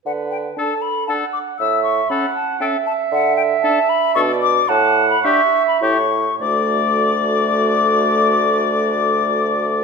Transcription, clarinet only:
X:1
M:3/4
L:1/8
Q:1/4=111
K:D
V:1 name="Clarinet"
B2 A2 f2 | e2 f2 e2- | e4 d2 | f2 e2 c z |
F6- | F6 |]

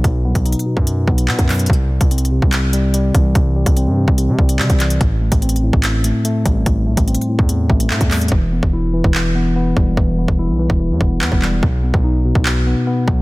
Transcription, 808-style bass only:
X:1
M:4/4
L:1/16
Q:1/4=145
K:Em
V:1 name="808-style bass" clef=bass
B,,,2 C,, B,,,2 z2 F,,3 B,,,2 B,, F,,3 | C,,3 C,,4 C,,6- C,, C,,2 | C,,3 C,,2 G,,2 C,,2 C, C,,2 C, C,,3 | A,,,3 A,,,4 A,,,4 z3 A,,,2 |
A,,,2 B,,, A,,,2 z2 E,,3 A,,,2 A,, E,,3 | E,,,3 E,,,4 E,,,6- E,,, E,,,2 | E,,,3 E,,,2 B,,,2 E,,,2 E,, E,,,2 E,, E,,,3 | B,,,3 B,,,4 B,,,4 z3 B,,,2 |]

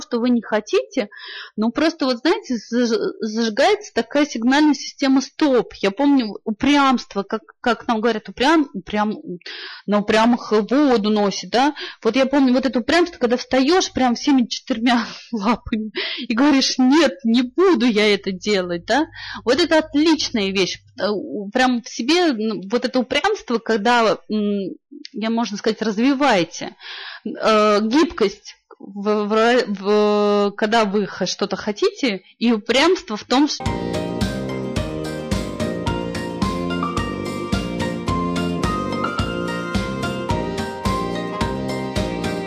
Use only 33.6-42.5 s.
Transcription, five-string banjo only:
X:1
M:4/4
L:1/8
Q:1/4=108
K:Eb
V:1 name="Five-string banjo"
[egc'] e g c' e g c' e | f b c' f b c' f b | c' f b c' f b c' f | e g c' e g c' e g |]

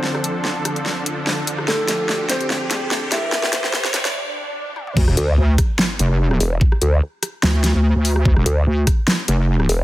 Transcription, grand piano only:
X:1
M:4/4
L:1/8
Q:"Swing 16ths" 1/4=146
K:Dm
V:1 name="Grand piano"
[Cc]8 | [A,A]3 [Cc]4 [Ee]- | [Ee]4 z4 | z8 |
z8 | z8 |]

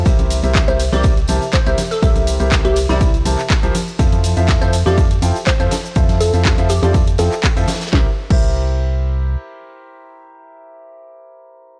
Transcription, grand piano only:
X:1
M:4/4
L:1/16
Q:"Swing 16ths" 1/4=122
K:Cmix
V:1 name="Grand piano"
[C,EGBce]3 [C,EGBce]2 [C,EGBce] z [C,EGBcd]2 z [C,EGBca] z2 [C,EGBce] z2 | [C,EGBce]3 [C,EGBce]2 [C,EGBce] z [C,EGBcd]2 z [C,EGBca] z2 [F,EGBce] z2 | [F,EFAce]3 [F,EFAce]2 [F,EFAce] z [F,EFAcd]2 z [F,EFAcg] z2 [F,EFAce] z2 | [F,EFAce]3 [F,EFAce]2 [F,EFAce] z [F,EFAcd]2 z [F,EFAcg] z2 [F,EFAce] z2 |
[EGBce] z2 [EGBce]12- [EGBce]- | [EGBce]16 |]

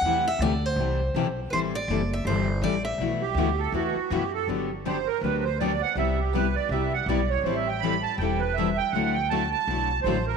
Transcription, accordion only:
X:1
M:4/4
L:1/8
Q:"Swing" 1/4=162
K:Bphr
V:1 name="Accordion"
z8 | z8 | z G2 A F2 G A | [K:G] z2 c _B =B c d f |
e G B d e f d ^c | (3c e g b a g B e g | f g a a3 c _B |]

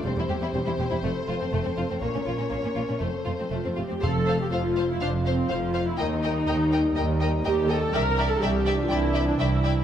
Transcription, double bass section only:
X:1
M:4/4
L:1/16
Q:1/4=122
K:F
V:1 name="Double bass section" clef=bass
E,,, z E,,, z E,,, z E,,, z F,,, z F,,, z F,,, z F,,, z | B,,, z B,,, z B,,, z B,,, z F,,, z F,,, z F,,, z F,,, z | F,,,4 F,,,4 F,,,4 F,,,4 | _E,,4 E,,4 E,,4 E,,4 |
C,,4 C,,4 C,,4 C,,4 |]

